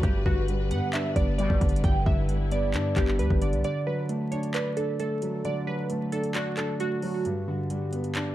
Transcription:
0.00 0.25 G1 loud
0.00 1.16 G2 medium
0.00 3.61 G3 medium
0.00 1.80 D4 medium
0.00 0.20 G4 medium
0.00 3.60 B4 medium
0.00 kick loud
0.00 closed hi-hat medium
0.26 0.72 G1 loud
0.26 1.39 D3 medium
0.26 0.43 F#4 medium
0.26 kick loud
0.48 1.37 G3 loud
0.48 closed hi-hat medium
0.71 0.82 G2 loud
0.71 1.15 B3 medium
0.71 0.88 F#5 medium
0.71 closed hi-hat medium
0.93 2.06 D4 loud
0.93 1.10 E5 medium
0.93 clap loud
0.93 closed hi-hat medium
1.16 1.49 G1 loud
1.16 2.29 B3 medium
1.16 1.33 D5 medium
1.16 kick loud
1.16 closed hi-hat medium
1.38 1.58 D2 loud
1.38 1.58 B2 loud
1.38 1.58 G3 loud
1.38 2.27 G3 medium
1.38 1.81 D5 medium
1.38 closed hi-hat medium
1.50 1.61 G1 loud
1.50 kick medium
1.61 1.83 G1 medium
1.61 2.05 D3 medium
1.61 kick loud
1.61 closed hi-hat medium
1.69 closed hi-hat medium
1.76 closed hi-hat medium
1.84 2.05 G1 loud
1.84 2.97 G2 medium
1.84 3.62 E4 medium
1.84 2.01 G5 medium
1.84 kick loud
1.84 closed hi-hat medium
2.06 2.75 G1 loud
2.06 3.19 D3 medium
2.06 2.23 E5 medium
2.06 kick loud
2.29 3.18 G3 medium
2.29 closed hi-hat medium
2.51 2.95 B3 medium
2.51 2.94 D5 medium
2.51 closed hi-hat medium
2.74 2.95 G2 loud
2.74 3.64 D4 loud
2.74 clap loud
2.74 closed hi-hat medium
2.96 3.21 G1 loud
2.96 3.64 B3 medium
2.96 3.14 G4 medium
2.96 kick loud
2.96 clap medium
2.96 closed hi-hat medium
3.08 clap medium
3.19 3.30 D2 loud
3.19 3.64 G3 medium
3.19 3.36 B4 medium
3.19 closed hi-hat medium
3.30 3.54 G1 loud
3.30 kick medium
3.42 3.63 D3 medium
3.42 3.59 D5 medium
3.42 closed hi-hat medium
3.42 open hi-hat medium
3.53 3.64 B1 loud
3.53 closed hi-hat soft
3.64 4.77 D3 medium
3.64 3.81 D5 medium
3.64 closed hi-hat medium
3.87 4.99 F#3 medium
3.87 4.04 B4 medium
4.09 4.98 A3 medium
4.09 closed hi-hat medium
4.32 4.76 D4 medium
4.32 4.49 C#5 medium
4.32 closed hi-hat medium
4.43 closed hi-hat medium
4.54 4.72 B4 medium
4.54 5.67 D5 loud
4.54 clap loud
4.54 closed hi-hat medium
4.77 5.90 D4 medium
4.77 4.94 A4 medium
4.77 closed hi-hat medium
5.00 5.88 A3 medium
5.00 5.42 A4 medium
5.00 closed hi-hat medium
5.22 5.65 F#3 medium
5.22 closed hi-hat medium
5.45 6.57 D3 medium
5.45 5.62 D5 medium
5.45 closed hi-hat medium
5.67 6.80 F#3 medium
5.67 5.84 B4 medium
5.90 6.79 A3 medium
5.90 closed hi-hat medium
6.12 6.56 D4 medium
6.12 6.29 A4 medium
6.12 closed hi-hat medium
6.24 closed hi-hat medium
6.35 6.52 F#4 medium
6.35 7.25 D5 loud
6.35 clap loud
6.35 closed hi-hat medium
6.57 7.25 D4 medium
6.57 6.74 A4 medium
6.57 clap medium
6.57 closed hi-hat medium
6.80 7.25 A3 medium
6.80 7.23 F#4 medium
6.80 closed hi-hat medium
7.02 7.25 F#3 medium
7.02 open hi-hat medium
7.25 8.35 G2 medium
7.25 closed hi-hat medium
7.48 8.35 D3 medium
7.70 8.35 G3 medium
7.70 closed hi-hat medium
7.93 8.35 B3 medium
7.93 closed hi-hat medium
8.04 closed hi-hat medium
8.15 8.35 D4 loud
8.15 clap loud
8.15 closed hi-hat medium

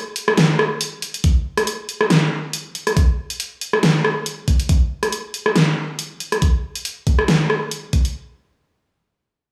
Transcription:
0.16 closed hi-hat medium
0.28 cross-stick medium
0.38 snare loud
0.38 closed hi-hat medium
0.59 cross-stick medium
0.81 closed hi-hat medium
1.02 closed hi-hat medium
1.14 closed hi-hat medium
1.24 kick loud
1.24 closed hi-hat medium
1.57 cross-stick medium
1.57 closed hi-hat medium
1.67 closed hi-hat medium
1.89 closed hi-hat medium
2.01 cross-stick medium
2.10 snare loud
2.10 closed hi-hat medium
2.53 closed hi-hat medium
2.75 closed hi-hat medium
2.87 cross-stick medium
2.87 closed hi-hat medium
2.97 kick loud
2.97 closed hi-hat medium
3.30 closed hi-hat medium
3.40 closed hi-hat medium
3.61 closed hi-hat medium
3.73 cross-stick medium
3.83 snare loud
3.83 closed hi-hat medium
4.05 cross-stick medium
4.26 closed hi-hat medium
4.48 kick medium
4.48 closed hi-hat medium
4.60 closed hi-hat medium
4.69 kick loud
4.69 closed hi-hat medium
5.03 cross-stick medium
5.03 closed hi-hat medium
5.12 closed hi-hat medium
5.34 closed hi-hat medium
5.46 cross-stick medium
5.56 snare loud
5.56 closed hi-hat medium
5.99 closed hi-hat medium
6.20 closed hi-hat soft
6.32 cross-stick medium
6.32 closed hi-hat medium
6.42 kick loud
6.42 closed hi-hat medium
6.75 closed hi-hat medium
6.85 closed hi-hat medium
7.07 kick medium
7.07 closed hi-hat soft
7.19 cross-stick medium
7.28 snare loud
7.28 closed hi-hat medium
7.50 cross-stick medium
7.71 closed hi-hat medium
7.93 kick medium
7.93 closed hi-hat medium
8.05 closed hi-hat soft

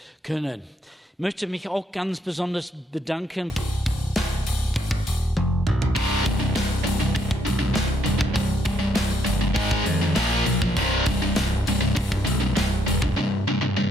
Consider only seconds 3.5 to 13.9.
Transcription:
3.56 3.82 C1 medium
3.56 kick medium
3.56 open hi-hat medium
3.86 4.11 C1 medium
3.86 kick medium
3.86 open hi-hat medium
4.16 4.42 C1 loud
4.16 snare loud
4.16 open hi-hat medium
4.47 4.72 C1 medium
4.47 open hi-hat medium
4.75 5.01 G#1 medium
4.75 kick loud
4.75 open hi-hat medium
4.91 kick medium
5.07 5.32 D#1 medium
5.07 open hi-hat medium
5.37 5.62 F1 loud
5.37 high tom medium
5.67 5.93 B1 medium
5.67 mid tom medium
5.82 floor tom medium
5.95 6.21 C1 medium
5.95 6.24 C2 medium
5.95 6.23 G2 medium
5.95 6.24 C3 loud
5.95 kick loud
5.95 open hi-hat medium
6.24 6.51 C1 loud
6.24 6.39 C2 medium
6.24 6.39 G2 medium
6.24 kick loud
6.24 open hi-hat medium
6.40 6.54 C2 medium
6.40 6.55 G2 medium
6.56 6.82 C1 medium
6.56 6.83 C2 medium
6.56 6.83 G2 medium
6.56 snare loud
6.56 open hi-hat medium
6.84 7.12 C1 medium
6.84 6.99 C2 medium
6.84 6.99 G2 medium
6.84 open hi-hat medium
7.00 7.14 C2 medium
7.00 7.14 G2 medium
7.15 7.42 C1 loud
7.15 7.42 C2 medium
7.15 7.42 G2 medium
7.15 kick loud
7.15 open hi-hat medium
7.31 kick medium
7.45 7.72 B1 medium
7.45 7.59 C2 medium
7.45 7.58 G2 medium
7.45 open hi-hat soft
7.59 7.73 C2 medium
7.59 7.74 G2 medium
7.74 8.01 C1 medium
7.74 8.02 C2 medium
7.74 8.02 G2 medium
7.74 snare loud
7.74 open hi-hat medium
8.04 8.32 D#1 medium
8.04 8.18 C2 medium
8.04 8.17 G2 medium
8.04 open hi-hat soft
8.19 8.33 C2 medium
8.19 8.33 G2 medium
8.19 kick medium
8.34 8.61 C1 medium
8.34 8.62 C2 medium
8.34 8.62 G2 medium
8.34 kick loud
8.34 open hi-hat medium
8.65 8.92 C1 loud
8.65 8.79 C2 medium
8.65 8.78 G2 medium
8.65 kick medium
8.65 open hi-hat medium
8.79 8.94 C2 medium
8.79 8.94 G2 medium
8.95 9.22 C1 medium
8.95 9.22 C2 medium
8.95 9.22 G2 medium
8.95 snare loud
8.95 open hi-hat medium
9.25 9.53 G1 medium
9.25 9.40 C2 medium
9.25 9.40 G2 medium
9.25 open hi-hat medium
9.41 9.54 C2 medium
9.41 9.54 G2 medium
9.54 9.81 G#1 medium
9.54 9.83 G#2 medium
9.54 9.83 D#3 loud
9.54 9.84 G#3 loud
9.54 kick loud
9.54 open hi-hat medium
9.71 kick medium
9.84 10.12 F2 medium
9.84 10.00 G#2 medium
9.84 10.00 D#3 medium
9.84 open hi-hat medium
10.01 10.15 G#2 medium
10.01 10.15 D#3 medium
10.15 10.42 A#1 loud
10.15 10.44 A#2 medium
10.15 10.44 F3 medium
10.15 10.44 A#3 medium
10.15 snare loud
10.15 open hi-hat medium
10.46 10.72 B1 medium
10.46 10.61 A#2 medium
10.46 10.61 F3 medium
10.46 open hi-hat soft
10.62 10.76 A#2 medium
10.62 10.76 F3 medium
10.62 kick medium
10.77 11.02 C1 medium
10.77 11.05 C2 medium
10.77 11.05 G2 loud
10.77 11.05 C3 loud
10.77 kick medium
10.77 open hi-hat medium
11.06 11.32 C1 medium
11.06 11.22 C2 medium
11.06 11.21 G2 medium
11.06 kick medium
11.06 open hi-hat medium
11.22 11.35 C2 medium
11.22 11.35 G2 medium
11.36 11.62 C1 medium
11.36 11.63 C2 medium
11.36 11.63 G2 medium
11.36 snare loud
11.36 open hi-hat medium
11.66 11.92 C1 medium
11.66 11.81 C2 medium
11.66 11.79 G2 medium
11.66 open hi-hat medium
11.80 11.94 C2 medium
11.80 11.95 G2 medium
11.95 12.22 C1 loud
11.95 12.23 C2 medium
11.95 12.23 G2 medium
11.95 kick loud
11.95 open hi-hat medium
12.12 kick medium
12.25 12.52 B1 medium
12.25 12.40 C2 medium
12.25 12.39 G2 medium
12.25 open hi-hat medium
12.40 12.54 C2 medium
12.40 12.55 G2 medium
12.56 12.82 C1 medium
12.56 12.83 C2 medium
12.56 12.83 G2 medium
12.56 snare loud
12.56 open hi-hat medium
12.86 13.13 D#1 medium
12.86 13.01 C2 medium
12.86 13.01 G2 medium
12.86 open hi-hat soft
13.02 13.15 C2 medium
13.02 13.16 G2 medium
13.02 kick medium
13.16 13.43 C2 medium
13.16 13.44 G2 medium
13.47 13.60 C2 medium
13.47 13.60 G2 medium
13.61 13.75 C2 medium
13.61 13.76 G2 medium
13.76 13.90 C2 medium
13.76 13.90 G2 medium

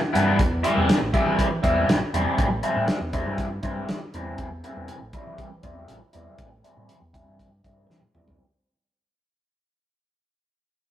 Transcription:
0.00 0.37 D4 medium
0.00 0.37 E4 medium
0.00 0.37 G4 medium
0.13 0.41 G2 medium
0.13 0.39 E3 medium
0.13 0.39 G3 medium
0.13 0.39 B3 medium
0.13 0.39 E4 medium
0.13 closed hi-hat medium
0.39 0.61 E2 loud
0.39 kick loud
0.39 closed hi-hat medium
0.63 0.97 E3 medium
0.63 0.97 G3 medium
0.63 0.97 C4 medium
0.63 0.96 E4 medium
0.63 closed hi-hat medium
0.77 0.88 E2 medium
0.89 snare loud
0.89 closed hi-hat medium
1.02 1.13 A1 medium
1.14 1.47 E3 medium
1.14 1.47 G3 medium
1.14 1.47 C4 medium
1.14 1.46 E4 medium
1.14 kick medium
1.14 closed hi-hat medium
1.26 1.59 E3 medium
1.39 kick medium
1.39 closed hi-hat medium
1.63 1.86 E2 medium
1.63 1.97 E3 medium
1.63 1.97 G3 medium
1.63 1.96 C4 medium
1.63 1.96 E4 medium
1.63 kick medium
1.63 closed hi-hat medium
1.88 2.00 A1 medium
1.88 snare loud
1.88 closed hi-hat medium
2.14 2.25 E2 medium
2.14 2.47 E3 medium
2.14 2.47 G3 medium
2.14 2.47 C4 medium
2.14 2.46 E4 medium
2.14 closed hi-hat medium
2.38 2.61 A1 medium
2.38 kick loud
2.38 closed hi-hat medium
2.63 2.96 E3 medium
2.63 2.96 G3 medium
2.63 2.96 C4 medium
2.63 2.96 E4 medium
2.63 closed hi-hat medium
2.76 2.87 A2 medium
2.88 snare loud
2.88 closed hi-hat medium
3.01 3.23 E2 medium
3.13 3.46 E3 medium
3.13 3.46 G3 medium
3.13 3.46 C4 medium
3.13 3.46 E4 medium
3.13 kick medium
3.13 closed hi-hat medium
3.26 3.59 G2 medium
3.38 kick medium
3.38 closed hi-hat medium
3.63 3.86 G2 medium
3.63 3.97 E3 medium
3.63 3.97 G3 medium
3.63 3.97 C4 medium
3.63 3.96 E4 medium
3.63 kick medium
3.63 closed hi-hat medium
3.89 4.00 E3 medium
3.89 snare loud
3.89 closed hi-hat medium
4.14 4.36 E2 medium
4.14 4.47 E3 medium
4.14 4.47 G3 medium
4.14 4.47 C4 medium
4.14 4.47 E4 medium
4.14 closed hi-hat medium
4.38 4.61 E2 medium
4.38 kick loud
4.38 closed hi-hat medium
4.64 4.97 E3 medium
4.64 4.97 G3 medium
4.64 4.96 C4 medium
4.64 4.96 E4 medium
4.64 closed hi-hat medium
4.77 4.88 E2 medium
4.88 closed hi-hat medium
5.02 5.13 A1 medium
5.13 5.47 E3 medium
5.13 5.47 G3 medium
5.13 5.47 C4 medium
5.13 5.46 E4 medium
5.13 kick medium
5.13 closed hi-hat medium
5.27 5.60 E3 medium
5.38 kick medium
5.38 closed hi-hat medium
5.63 5.86 E2 medium
5.63 5.97 E3 medium
5.63 5.96 G3 medium
5.63 5.96 C4 medium
5.63 5.96 E4 medium
5.63 kick medium
5.63 closed hi-hat medium
5.88 6.00 A1 medium
5.88 closed hi-hat medium
6.13 6.25 E2 medium
6.13 6.47 E3 medium
6.13 6.47 G3 medium
6.13 6.47 C4 medium
6.13 6.46 E4 medium
6.13 closed hi-hat medium
6.38 6.61 A1 medium
6.38 kick loud
6.38 closed hi-hat medium
6.64 6.97 E3 medium
6.64 6.97 G3 medium
6.64 6.97 C4 medium
6.64 6.97 E4 medium
6.64 closed hi-hat medium
6.77 6.88 A2 medium
6.89 closed hi-hat medium
7.01 7.24 E2 medium
7.14 7.47 E3 medium
7.14 7.47 G3 medium
7.14 7.47 C4 medium
7.14 7.47 E4 medium
7.14 kick medium
7.14 closed hi-hat medium
7.27 7.60 G2 medium
7.39 kick medium
7.39 closed hi-hat medium
7.64 7.87 G2 medium
7.64 7.98 E3 medium
7.64 7.97 G3 medium
7.64 7.97 C4 medium
7.64 7.97 E4 medium
7.64 kick medium
7.64 closed hi-hat medium
7.90 8.01 E3 medium
7.90 snare soft
8.02 high tom medium
8.15 8.38 E2 medium
8.15 8.41 E3 medium
8.15 8.40 G3 medium
8.15 8.40 C4 medium
8.15 8.40 E4 medium
8.15 mid tom medium
8.28 floor tom medium

